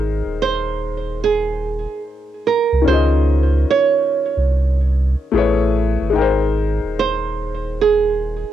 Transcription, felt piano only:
Already playing: G#3 D#4 A#4 C5 G5
2.82 D#3 C#4
2.87 F4 G#4
2.93 D#5
5.32 A3 E4 G#4
5.36 B4 C#5
6.10 G#3 D#4
6.15 A#4 G5
6.21 C5

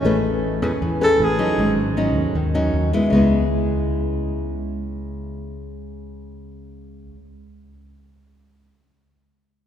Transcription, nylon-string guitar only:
0.05 A3 C#4 G#4 B4
0.62 C#4 G#4 B4
0.82 E3
1.01 C#4 G#4 B4
1.39 F#3 C#4 D#4
1.59 G#2
1.97 F#3 C#4 D#4
2.35 D#3
2.55 F#3 C#4 D#4
2.93 G#3 B3 E4
3.10 C#3 G#3
3.14 B3 E4

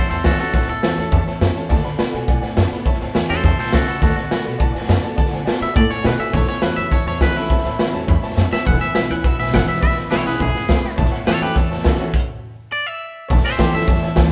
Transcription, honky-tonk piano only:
0.11 C#5 E5 A5
0.24 C#5 E5 A5
0.39 C#5 E5 F#5
0.53 C#5 E5 A5
0.68 C#5 E5 F#5
0.82 C#5 E5 A5
0.96 C#5 E5 A5
1.11 C#5 E5 A5
1.26 C#5 E5 A5
1.41 C#5 E5 A5
1.55 C#5 E5 A5
1.69 D5 F#5 A5
1.83 D5 F#5 B5
1.98 D5 F#5 B5
2.13 D5 F#5 G#5
2.28 D5 F#5 G#5
2.41 D5 F#5 G#5
2.57 D5 F#5 A5
2.71 D5 F#5 B5
2.85 C#5 E5 A5
3.00 C#5 E5 A5
3.14 C#5 E5 G#5
3.29 C#5 E5 A5
3.44 C#5 E5 A5
3.58 C#5 A5
3.72 C#5 E5 A5
3.87 C#5 E5 B5
4.01 D5 F#5 A5
4.16 D5 F#5 A5
4.31 D5 F#5 B5
4.45 D5 F#5 B5
4.58 D5 F#5 A5
4.72 D5 F#5 G#5
4.88 D5 F#5 A5
5.02 D5 F#5 A5
5.16 D5 F#5 A5
5.31 D5 F#5 G#5
5.45 D5 F#5 A5
5.61 D5 F#5 B5
5.74 D5 F#5 A5
5.89 D5 F#5 G#5
6.03 D5 F#5 G#5
6.18 D5 F#5 G#5
6.33 C#5 E5 A5
6.47 C#5 E5 G#5
6.62 C#5 E5 A5
6.77 C#5 E5 B5
6.91 C#5 E5 A5
7.05 C#5 E5 A5
7.21 C#5 E5 A5
7.34 C#5 E5 A5
7.49 C#5 E5 A5
7.63 C#5 E5 A5
7.78 C#5 E5 B5
7.92 C#5 E5 A5
8.07 C#5 E5 B5
8.22 C#5 E5 A5
8.36 C#5 E5 A5
8.51 C#5 E5 A5
8.65 B4 E5 G#5
8.79 B4 G#5
8.95 B4 E5 F#5
9.10 B4 E5 G#5
9.24 B4 E5 F#5
9.39 B4 E5 G#5
9.53 B4 E5 G#5
9.67 B4 E5 F#5
9.81 B4 E5 B5
9.96 B4 E5 B5
10.11 B4 E5 G#5
10.25 B4 E5 F#5
10.39 B4 E5 G#5
10.54 B4 E5 F#5
10.68 B4 E5 G#5
10.82 B4 E5 B5
10.96 C#5 E5 A5
11.10 C#5 E5 F#5
11.26 C#5 E5 A5
11.41 C#5 E5 A5
11.55 C#5 E5 A5
11.70 C#5 E5 A5
11.85 C#5 E5 F#5
11.99 C#5 E5 F#5
13.28 C#5 E5 A5
13.44 C#5 G#5
13.58 C#5 E5 A5
13.72 C#5 E5 A5
13.87 C#5 E5 A5
14.01 C#5 E5 A5
14.16 C#5 E5 A5

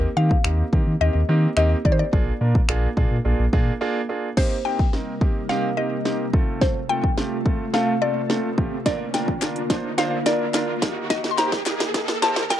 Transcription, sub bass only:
0.17 D#3
0.45 D#2
0.73 D#3
0.87 D#3
1.01 D#2
1.15 D#2
1.29 D#3
1.57 D#2
1.85 D#3
2.13 A#1
2.41 A#2
2.69 A#1
2.97 A#2
3.11 A#2
3.25 A#1
3.39 A#1
3.53 A#2

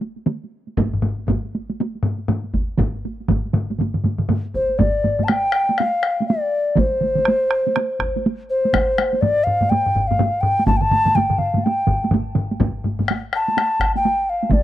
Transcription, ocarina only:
4.55 C5
4.78 D5
5.24 A5
5.30 G5
5.79 F5
6.28 D5
6.79 C5
8.50 C5
9.21 D5
9.44 F5
9.70 G5
10.07 F5
10.41 G5
10.67 A5
10.77 G5
10.81 A5
11.15 G5
11.38 F5
11.64 G5
13.35 A5
13.96 G5
14.30 F5
14.52 D5

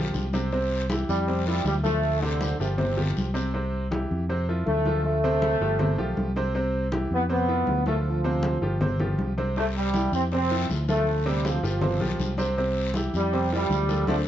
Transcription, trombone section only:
1.09 G3
1.47 G3
1.66 G3
1.84 A3
2.21 D3
2.59 C3
2.78 C3
4.67 A3
5.05 A3
7.14 B3
7.32 B3
7.87 A3
8.06 F3
9.58 A3
9.77 G3
10.15 C4
10.34 C4
10.90 A3
11.28 G3
11.46 F3
11.65 F3
13.16 G3
13.54 G3
14.08 D3 F3 A3

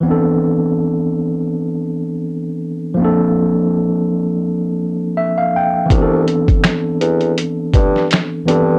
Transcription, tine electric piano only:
0.00 E3 B3
0.05 C4 D4
0.11 A4
2.94 F3 A#3
3.00 C4 D4
3.05 A4
5.17 E5
5.38 F5
5.56 G5
5.86 E3 B3
5.91 C4 D4
5.96 G4
6.02 A4
8.45 E3 B3 C4
8.49 D4 A4

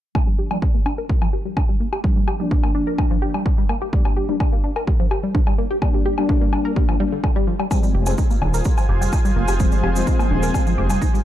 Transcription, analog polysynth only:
0.15 F3 A#3 D4
0.51 F3 A#3 D4
2.04 F3 A#3 D4
2.40 F3 A#3 D4
3.22 F3 A#3 D4
3.93 G3 A#3 D4
4.29 G3 A#3 D4
5.82 G3 A#3 D4
6.18 G3 A#3 D4
7.00 G3 A#3 D4
7.71 F3 G#3 C4
8.07 F3 G#3 C4
9.60 F3 G#3 C4
9.96 F3 G#3 C4
10.78 F3 G#3 C4

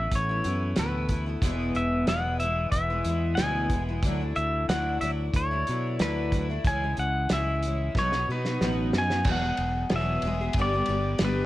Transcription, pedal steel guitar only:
Already playing: E5
0.15 C#5
0.79 B4
1.76 E5
2.08 F#5
2.40 E5
2.71 E5
3.35 G#5
4.36 E5
4.69 F#5
5.01 E5
5.36 C#5
6.02 B4
6.67 G#5
6.99 F#5
7.33 E5
7.98 C#5
8.31 B4
8.98 G#5
9.32 F#5
9.96 E5
10.62 D5
11.24 B4

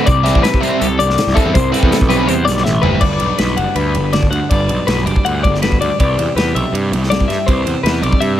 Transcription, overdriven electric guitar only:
0.24 C3 G3 C4 E4
0.61 C3 G3 C4 E4
1.35 C3 G3 C4 E4
1.73 C3 G3 C4 E4
2.09 C3 G3 C4 E4
2.83 C3 G3 C4 E4

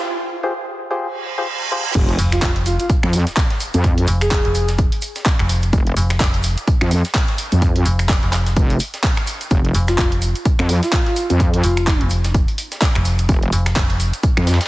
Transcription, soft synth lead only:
2.32 F4
2.66 F4
2.80 F4
4.21 G#4
9.88 F4
10.83 F4
11.06 F4
11.64 F4

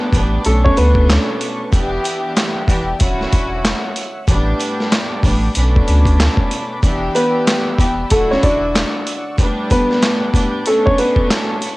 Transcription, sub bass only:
0.13 A1
0.46 B1
0.78 D2
1.73 E1
2.68 E1
3.01 D1
3.33 E1
4.28 A1
5.23 A1
5.56 B1
5.88 D2
6.83 E1
7.79 E1
8.12 D1
8.44 E1

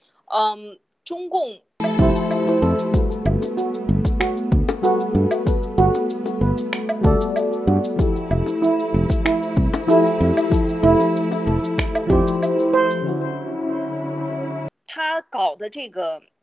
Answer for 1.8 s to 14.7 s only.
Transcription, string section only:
Already playing: F3 A3 E4 A4
2.94 B3
7.99 F3 A3 E4
13.05 D3 F#3 C#4 E4

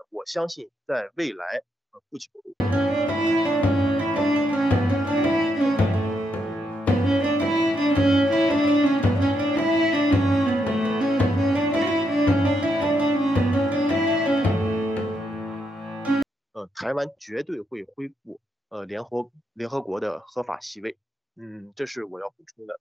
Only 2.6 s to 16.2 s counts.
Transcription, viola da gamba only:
Already playing: B3
2.73 C#4
2.91 D4
3.10 E4
3.45 D4
3.62 C#4
4.00 E4
4.17 D4
4.54 C#4
4.71 B3
4.89 C#4
5.08 D4
5.24 E4
5.56 D4
5.60 C#4
5.77 A3
5.85 G3
5.92 A3
6.88 B3
7.05 C#4
7.23 D4
7.42 E4
7.77 D4
7.93 C#4
8.31 E4
8.49 D4
8.83 C#4
9.02 B3
9.20 C#4
9.37 D4
9.55 E4
9.92 D4
10.10 C#4
10.46 B3
10.62 A3
11.00 C#4
11.18 B3
11.37 C#4
11.55 D4
11.73 E4
11.82 F#4
11.87 E4
12.09 D4
12.27 C#4
12.45 D4
12.62 E4
12.80 D4
12.98 D4
13.16 C#4
13.35 B3
13.54 C#4
13.72 D4
13.89 E4
14.26 C#4
14.43 A3
16.07 C#4

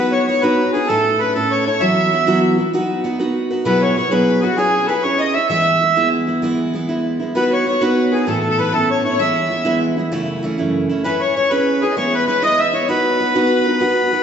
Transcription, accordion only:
Already playing: B4
0.12 C#5
0.28 C#5
0.41 B4
0.72 G#4
0.87 A4
1.19 B4
1.35 A4
1.51 C#5
1.66 C#5
1.80 E5
3.66 B4
3.83 C#5
3.98 C#5
4.12 B4
4.40 F#4 G#4
4.58 G#4
4.86 A4 B4
5.03 C#5
5.20 D#5
5.34 E5
5.49 E5
7.36 B4
7.53 C#5
7.68 C#5
7.82 B4
8.13 G#4
8.28 A4
8.39 A4
8.50 A4
8.59 B4
8.74 A4
8.91 C#5
9.05 C#5
9.21 E5
11.04 B4
11.20 C#5
11.36 C#5
11.50 B4
11.81 G#4
11.97 C#5
12.14 B4
12.27 B4
12.44 D#5
12.60 E5
12.74 C#5
12.89 B4

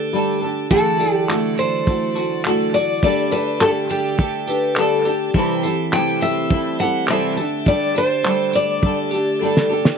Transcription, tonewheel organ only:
Already playing: D3 A3 G4 A4
0.71 F#3 E4
3.03 A3 G4
5.35 E3 C4 G4
7.37 D3 A3 A4

